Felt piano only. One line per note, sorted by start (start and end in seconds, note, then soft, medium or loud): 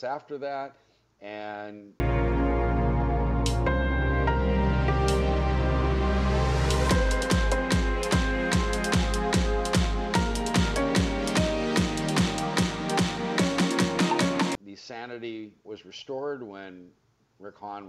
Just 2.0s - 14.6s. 2.00 3.59 C#5 medium
3.66 4.20 C5 medium
4.27 4.81 A#4 medium
4.88 6.83 G4 medium
6.91 7.44 C4 medium
6.91 7.44 C5 medium
7.52 8.05 C4 medium
7.52 8.05 C5 medium
8.12 10.08 C4 medium
8.12 10.08 C5 medium
10.15 10.68 A#3 medium
10.15 10.68 A#4 medium
10.76 11.29 C#4 medium
10.76 11.29 C#5 medium
11.37 13.32 D#4 medium
11.37 13.32 D#5 medium
13.39 13.93 C#4 medium
13.39 13.93 C#5 medium
14.00 14.19 D#4 medium
14.00 14.19 D#5 medium
14.20 14.55 C#4 medium
14.20 14.55 C#5 medium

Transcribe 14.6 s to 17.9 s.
the sanity was restored when Rick Hahn